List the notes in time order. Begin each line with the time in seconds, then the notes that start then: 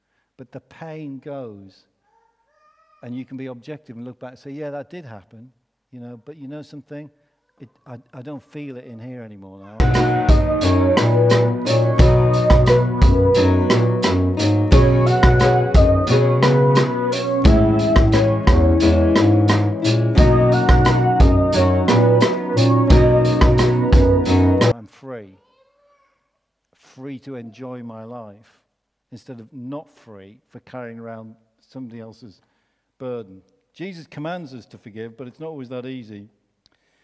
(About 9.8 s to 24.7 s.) Already playing: B2 F#3 A#3 D#4 F#5
9.94 B2 F#3 A#3 D#4, cross-stick, closed hi-hat
10.29 D#5, kick, closed hi-hat
10.61 F#2 F#3 C#5, closed hi-hat
10.65 D#4
10.96 A#2 B4, cross-stick, closed hi-hat
11.30 cross-stick, closed hi-hat
11.64 A#2 A#3 D#4 C#5, closed hi-hat
11.69 F#3
11.98 B2 F#3 D#5, kick, closed hi-hat
12.04 D#4
12.33 closed hi-hat
12.50 B2, kick, cross-stick
12.66 B4, cross-stick, closed hi-hat
13.01 F#2, kick, closed hi-hat
13.34 F#2 F#3 D#4, closed hi-hat
13.69 A#2, cross-stick, closed hi-hat
14.02 F#2, cross-stick, closed hi-hat
14.37 G#2 F#3 A#3 D#4, closed hi-hat
14.71 B2 F#3 B3 C#4 G#4 C#5, kick, closed hi-hat
15.06 F#5, closed hi-hat
15.23 B2, kick, cross-stick
15.39 F#3 B3 C#4 G#4, cross-stick, closed hi-hat
15.74 F#2 D#5, kick, closed hi-hat
16.07 B2 F#3 B3 C#5, closed hi-hat
16.11 C#4 G#4
16.42 C#3 B4, cross-stick, closed hi-hat
16.75 cross-stick, closed hi-hat
17.12 C#5, closed hi-hat
17.44 A2 E3 G#3 C#4 E4 E5, kick, closed hi-hat
17.79 closed hi-hat
17.96 A2, kick, cross-stick
18.12 E3 G#3 C#4 E4 C#5, cross-stick, closed hi-hat
18.47 E2, kick, cross-stick, closed hi-hat
18.80 E2 E3 G#3 C#4 E4, closed hi-hat
19.15 G#2, cross-stick, closed hi-hat
19.48 cross-stick, closed hi-hat
19.82 A#2 G#3 C#4 E4, closed hi-hat
20.15 B2 F#3 A#3 C#4 D#4 F#4 D#5, kick, closed hi-hat
20.19 D#4 F#4 A#5
20.52 F#5, closed hi-hat
20.69 B2, kick, cross-stick
20.85 cross-stick, closed hi-hat
21.20 F#2 D#5, kick, closed hi-hat
21.53 F#2 F#3 D#4 C#5, closed hi-hat
21.57 F#4
21.88 A#2 B4, cross-stick, closed hi-hat
22.21 cross-stick, closed hi-hat
22.56 A#2 C#5, closed hi-hat
22.88 B2 F#3 A#3 C#4 D#4 F#4 D#5, kick, closed hi-hat
22.92 F#4 A#5
23.25 closed hi-hat
23.41 B2, kick, cross-stick
23.57 F#3 D#4 F#4 B4, cross-stick, closed hi-hat
23.92 F#2, kick, closed hi-hat
24.25 F#2 F#3 D#4, closed hi-hat
24.30 F#4
24.61 A#2, cross-stick, closed hi-hat